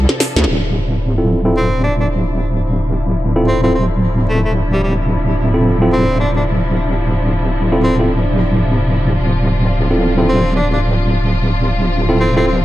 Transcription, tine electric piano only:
0, 0, Header, 1, 2, 480
1, 0, Start_track
1, 0, Key_signature, -1, "minor"
1, 0, Tempo, 545455
1, 418, Time_signature, 4, 2, 24, 8
1, 11130, End_track
2, 0, Start_track
2, 0, Title_t, "Tine electric piano"
2, 0, Program_c, 0, 4
2, 1037, Note_on_c, 0, 65, 61
2, 1038, Note_on_c, 0, 60, 68
2, 1038, Note_on_c, 0, 64, 61
2, 1038, Note_on_c, 0, 69, 74
2, 1221, Note_off_c, 0, 60, 0
2, 1221, Note_off_c, 0, 64, 0
2, 1221, Note_off_c, 0, 65, 0
2, 1221, Note_off_c, 0, 69, 0
2, 1277, Note_on_c, 0, 60, 82
2, 1278, Note_on_c, 0, 64, 78
2, 1278, Note_on_c, 0, 65, 75
2, 1278, Note_on_c, 0, 69, 95
2, 1461, Note_off_c, 0, 60, 0
2, 1461, Note_off_c, 0, 64, 0
2, 1461, Note_off_c, 0, 65, 0
2, 1461, Note_off_c, 0, 69, 0
2, 2957, Note_on_c, 0, 60, 79
2, 2957, Note_on_c, 0, 64, 76
2, 2958, Note_on_c, 0, 65, 74
2, 2958, Note_on_c, 0, 69, 91
2, 3140, Note_off_c, 0, 64, 0
2, 3141, Note_off_c, 0, 60, 0
2, 3141, Note_off_c, 0, 65, 0
2, 3141, Note_off_c, 0, 69, 0
2, 3201, Note_on_c, 0, 60, 80
2, 3201, Note_on_c, 0, 64, 73
2, 3201, Note_on_c, 0, 65, 74
2, 3201, Note_on_c, 0, 69, 86
2, 3298, Note_off_c, 0, 60, 0
2, 3298, Note_off_c, 0, 64, 0
2, 3298, Note_off_c, 0, 65, 0
2, 3298, Note_off_c, 0, 69, 0
2, 4876, Note_on_c, 0, 60, 68
2, 4876, Note_on_c, 0, 64, 61
2, 4876, Note_on_c, 0, 65, 61
2, 4876, Note_on_c, 0, 69, 74
2, 5060, Note_off_c, 0, 60, 0
2, 5060, Note_off_c, 0, 64, 0
2, 5060, Note_off_c, 0, 65, 0
2, 5060, Note_off_c, 0, 69, 0
2, 5119, Note_on_c, 0, 60, 85
2, 5119, Note_on_c, 0, 64, 77
2, 5120, Note_on_c, 0, 65, 78
2, 5120, Note_on_c, 0, 69, 91
2, 5301, Note_off_c, 0, 64, 0
2, 5302, Note_off_c, 0, 60, 0
2, 5302, Note_off_c, 0, 65, 0
2, 5302, Note_off_c, 0, 69, 0
2, 6795, Note_on_c, 0, 65, 75
2, 6796, Note_on_c, 0, 60, 84
2, 6796, Note_on_c, 0, 64, 73
2, 6796, Note_on_c, 0, 69, 93
2, 6979, Note_off_c, 0, 65, 0
2, 6980, Note_off_c, 0, 60, 0
2, 6980, Note_off_c, 0, 64, 0
2, 6980, Note_off_c, 0, 69, 0
2, 7035, Note_on_c, 0, 60, 77
2, 7035, Note_on_c, 0, 65, 70
2, 7035, Note_on_c, 0, 69, 86
2, 7036, Note_on_c, 0, 64, 72
2, 7135, Note_off_c, 0, 60, 0
2, 7135, Note_off_c, 0, 65, 0
2, 7136, Note_off_c, 0, 64, 0
2, 7136, Note_off_c, 0, 69, 0
2, 8716, Note_on_c, 0, 64, 61
2, 8717, Note_on_c, 0, 60, 68
2, 8717, Note_on_c, 0, 65, 63
2, 8717, Note_on_c, 0, 69, 73
2, 8900, Note_off_c, 0, 64, 0
2, 8901, Note_off_c, 0, 60, 0
2, 8901, Note_off_c, 0, 65, 0
2, 8901, Note_off_c, 0, 69, 0
2, 8955, Note_on_c, 0, 60, 83
2, 8956, Note_on_c, 0, 64, 78
2, 8956, Note_on_c, 0, 65, 76
2, 8956, Note_on_c, 0, 69, 93
2, 9140, Note_off_c, 0, 60, 0
2, 9140, Note_off_c, 0, 64, 0
2, 9140, Note_off_c, 0, 65, 0
2, 9140, Note_off_c, 0, 69, 0
2, 10638, Note_on_c, 0, 64, 76
2, 10638, Note_on_c, 0, 69, 89
2, 10639, Note_on_c, 0, 60, 83
2, 10639, Note_on_c, 0, 65, 78
2, 10821, Note_off_c, 0, 64, 0
2, 10821, Note_off_c, 0, 69, 0
2, 10822, Note_off_c, 0, 60, 0
2, 10822, Note_off_c, 0, 65, 0
2, 10880, Note_on_c, 0, 60, 82
2, 10880, Note_on_c, 0, 65, 73
2, 10881, Note_on_c, 0, 64, 72
2, 10881, Note_on_c, 0, 69, 89
2, 10978, Note_off_c, 0, 60, 0
2, 10978, Note_off_c, 0, 64, 0
2, 10978, Note_off_c, 0, 65, 0
2, 10978, Note_off_c, 0, 69, 0
2, 11130, End_track
0, 0, End_of_file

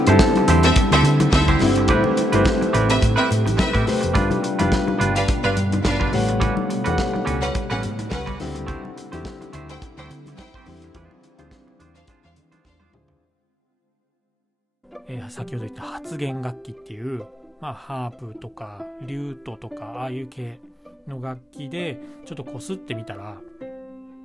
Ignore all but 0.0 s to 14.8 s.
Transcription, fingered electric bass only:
0, 0, Header, 1, 2, 480
1, 0, Start_track
1, 0, Key_signature, 0, "minor"
1, 0, Tempo, 566038
1, 1604, Time_signature, 4, 2, 24, 8
1, 12579, End_track
2, 0, Start_track
2, 0, Title_t, "Fingered electric bass"
2, 0, Program_c, 0, 33
2, 63, Note_on_c, 0, 43, 100
2, 145, Note_off_c, 0, 43, 0
2, 406, Note_on_c, 0, 40, 94
2, 597, Note_off_c, 0, 40, 0
2, 775, Note_on_c, 0, 38, 99
2, 860, Note_off_c, 0, 38, 0
2, 875, Note_on_c, 0, 50, 102
2, 1070, Note_off_c, 0, 50, 0
2, 1128, Note_on_c, 0, 38, 92
2, 1318, Note_off_c, 0, 38, 0
2, 1362, Note_on_c, 0, 31, 87
2, 1599, Note_off_c, 0, 31, 0
2, 1599, Note_on_c, 0, 33, 108
2, 1708, Note_off_c, 0, 33, 0
2, 1981, Note_on_c, 0, 31, 101
2, 2064, Note_off_c, 0, 31, 0
2, 2327, Note_on_c, 0, 33, 94
2, 2517, Note_off_c, 0, 33, 0
2, 2565, Note_on_c, 0, 45, 110
2, 2672, Note_off_c, 0, 45, 0
2, 2806, Note_on_c, 0, 45, 95
2, 2913, Note_off_c, 0, 45, 0
2, 2940, Note_on_c, 0, 33, 83
2, 3024, Note_off_c, 0, 33, 0
2, 3178, Note_on_c, 0, 45, 101
2, 3262, Note_off_c, 0, 45, 0
2, 3423, Note_on_c, 0, 29, 92
2, 3522, Note_off_c, 0, 29, 0
2, 3522, Note_on_c, 0, 31, 105
2, 3630, Note_off_c, 0, 31, 0
2, 3905, Note_on_c, 0, 29, 87
2, 3986, Note_off_c, 0, 29, 0
2, 4245, Note_on_c, 0, 31, 100
2, 4436, Note_off_c, 0, 31, 0
2, 4617, Note_on_c, 0, 31, 96
2, 4702, Note_off_c, 0, 31, 0
2, 4721, Note_on_c, 0, 43, 97
2, 4913, Note_off_c, 0, 43, 0
2, 4966, Note_on_c, 0, 31, 79
2, 5156, Note_off_c, 0, 31, 0
2, 5207, Note_on_c, 0, 33, 108
2, 5504, Note_off_c, 0, 33, 0
2, 5823, Note_on_c, 0, 40, 86
2, 5905, Note_off_c, 0, 40, 0
2, 6164, Note_on_c, 0, 37, 101
2, 6355, Note_off_c, 0, 37, 0
2, 6538, Note_on_c, 0, 33, 89
2, 6653, Note_on_c, 0, 45, 92
2, 6666, Note_off_c, 0, 33, 0
2, 6840, Note_off_c, 0, 45, 0
2, 6885, Note_on_c, 0, 37, 80
2, 7075, Note_off_c, 0, 37, 0
2, 7132, Note_on_c, 0, 38, 99
2, 7426, Note_off_c, 0, 38, 0
2, 7741, Note_on_c, 0, 40, 88
2, 7823, Note_off_c, 0, 40, 0
2, 8086, Note_on_c, 0, 38, 89
2, 8275, Note_off_c, 0, 38, 0
2, 8459, Note_on_c, 0, 38, 86
2, 8542, Note_off_c, 0, 38, 0
2, 8569, Note_on_c, 0, 50, 90
2, 8758, Note_off_c, 0, 50, 0
2, 9050, Note_on_c, 0, 40, 95
2, 9238, Note_off_c, 0, 40, 0
2, 9285, Note_on_c, 0, 40, 107
2, 9391, Note_off_c, 0, 40, 0
2, 9657, Note_on_c, 0, 38, 95
2, 9741, Note_off_c, 0, 38, 0
2, 10009, Note_on_c, 0, 40, 94
2, 10197, Note_off_c, 0, 40, 0
2, 10386, Note_on_c, 0, 40, 94
2, 10487, Note_on_c, 0, 52, 88
2, 10500, Note_off_c, 0, 40, 0
2, 10676, Note_off_c, 0, 52, 0
2, 10728, Note_on_c, 0, 40, 81
2, 10917, Note_off_c, 0, 40, 0
2, 10972, Note_on_c, 0, 38, 80
2, 11159, Note_off_c, 0, 38, 0
2, 12579, End_track
0, 0, End_of_file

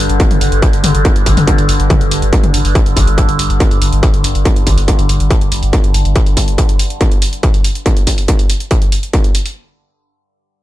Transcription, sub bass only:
0, 0, Header, 1, 2, 480
1, 0, Start_track
1, 0, Tempo, 425532
1, 1183, Time_signature, 4, 2, 24, 8
1, 11980, End_track
2, 0, Start_track
2, 0, Title_t, "Sub bass"
2, 0, Program_c, 0, 38
2, 105, Note_on_c, 0, 31, 79
2, 221, Note_off_c, 0, 31, 0
2, 345, Note_on_c, 0, 31, 71
2, 456, Note_off_c, 0, 31, 0
2, 463, Note_on_c, 0, 31, 99
2, 578, Note_off_c, 0, 31, 0
2, 585, Note_on_c, 0, 31, 78
2, 701, Note_off_c, 0, 31, 0
2, 825, Note_on_c, 0, 31, 76
2, 936, Note_off_c, 0, 31, 0
2, 943, Note_on_c, 0, 31, 97
2, 1058, Note_off_c, 0, 31, 0
2, 1065, Note_on_c, 0, 31, 82
2, 1181, Note_off_c, 0, 31, 0
2, 1305, Note_on_c, 0, 31, 75
2, 1417, Note_off_c, 0, 31, 0
2, 1424, Note_on_c, 0, 31, 102
2, 1538, Note_off_c, 0, 31, 0
2, 1545, Note_on_c, 0, 31, 86
2, 1661, Note_off_c, 0, 31, 0
2, 1785, Note_on_c, 0, 31, 76
2, 1896, Note_off_c, 0, 31, 0
2, 1903, Note_on_c, 0, 31, 98
2, 2019, Note_off_c, 0, 31, 0
2, 2026, Note_on_c, 0, 31, 79
2, 2141, Note_off_c, 0, 31, 0
2, 2265, Note_on_c, 0, 31, 75
2, 2376, Note_off_c, 0, 31, 0
2, 2382, Note_on_c, 0, 31, 99
2, 2498, Note_off_c, 0, 31, 0
2, 2504, Note_on_c, 0, 31, 76
2, 2620, Note_off_c, 0, 31, 0
2, 2745, Note_on_c, 0, 31, 75
2, 2856, Note_off_c, 0, 31, 0
2, 2863, Note_on_c, 0, 31, 98
2, 2978, Note_off_c, 0, 31, 0
2, 2985, Note_on_c, 0, 31, 80
2, 3101, Note_off_c, 0, 31, 0
2, 3226, Note_on_c, 0, 31, 76
2, 3337, Note_off_c, 0, 31, 0
2, 3344, Note_on_c, 0, 31, 102
2, 3459, Note_off_c, 0, 31, 0
2, 3465, Note_on_c, 0, 31, 81
2, 3581, Note_off_c, 0, 31, 0
2, 3706, Note_on_c, 0, 31, 78
2, 3816, Note_off_c, 0, 31, 0
2, 3823, Note_on_c, 0, 31, 97
2, 3939, Note_off_c, 0, 31, 0
2, 3946, Note_on_c, 0, 31, 79
2, 4061, Note_off_c, 0, 31, 0
2, 4186, Note_on_c, 0, 31, 72
2, 4297, Note_off_c, 0, 31, 0
2, 4304, Note_on_c, 0, 31, 96
2, 4420, Note_off_c, 0, 31, 0
2, 4426, Note_on_c, 0, 31, 80
2, 4542, Note_off_c, 0, 31, 0
2, 4666, Note_on_c, 0, 31, 73
2, 4777, Note_off_c, 0, 31, 0
2, 4784, Note_on_c, 0, 31, 101
2, 4899, Note_off_c, 0, 31, 0
2, 4906, Note_on_c, 0, 31, 81
2, 5021, Note_off_c, 0, 31, 0
2, 5146, Note_on_c, 0, 31, 77
2, 5257, Note_off_c, 0, 31, 0
2, 5264, Note_on_c, 0, 31, 102
2, 5379, Note_off_c, 0, 31, 0
2, 5385, Note_on_c, 0, 31, 85
2, 5501, Note_off_c, 0, 31, 0
2, 5626, Note_on_c, 0, 31, 77
2, 5737, Note_off_c, 0, 31, 0
2, 5743, Note_on_c, 0, 31, 94
2, 5859, Note_off_c, 0, 31, 0
2, 5866, Note_on_c, 0, 31, 79
2, 5981, Note_off_c, 0, 31, 0
2, 6106, Note_on_c, 0, 31, 73
2, 6217, Note_off_c, 0, 31, 0
2, 6223, Note_on_c, 0, 31, 97
2, 6340, Note_off_c, 0, 31, 0
2, 6346, Note_on_c, 0, 31, 79
2, 6461, Note_off_c, 0, 31, 0
2, 6587, Note_on_c, 0, 31, 74
2, 6698, Note_off_c, 0, 31, 0
2, 6705, Note_on_c, 0, 31, 95
2, 6820, Note_off_c, 0, 31, 0
2, 6827, Note_on_c, 0, 31, 82
2, 6941, Note_off_c, 0, 31, 0
2, 11980, End_track
0, 0, End_of_file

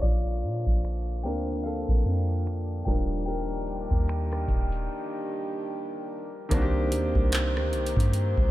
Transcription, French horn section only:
0, 0, Header, 1, 2, 480
1, 0, Start_track
1, 0, Tempo, 810811
1, 15, Time_signature, 4, 2, 24, 8
1, 5036, End_track
2, 0, Start_track
2, 0, Title_t, "French horn section"
2, 0, Program_c, 0, 60
2, 0, Note_on_c, 0, 65, 86
2, 15, Note_on_c, 0, 50, 77
2, 15, Note_on_c, 0, 53, 77
2, 15, Note_on_c, 0, 58, 75
2, 1672, Note_off_c, 0, 65, 0
2, 1678, Note_off_c, 0, 50, 0
2, 1678, Note_off_c, 0, 53, 0
2, 1696, Note_on_c, 0, 51, 85
2, 1696, Note_on_c, 0, 55, 76
2, 1696, Note_on_c, 0, 62, 76
2, 1696, Note_on_c, 0, 67, 88
2, 3755, Note_off_c, 0, 51, 0
2, 3755, Note_off_c, 0, 55, 0
2, 3755, Note_off_c, 0, 58, 0
2, 3755, Note_off_c, 0, 62, 0
2, 3755, Note_off_c, 0, 67, 0
2, 3856, Note_on_c, 0, 51, 80
2, 3856, Note_on_c, 0, 67, 82
2, 3856, Note_on_c, 0, 72, 94
2, 3857, Note_on_c, 0, 58, 80
2, 5036, Note_off_c, 0, 51, 0
2, 5036, Note_off_c, 0, 58, 0
2, 5036, Note_off_c, 0, 67, 0
2, 5036, Note_off_c, 0, 72, 0
2, 5036, End_track
0, 0, End_of_file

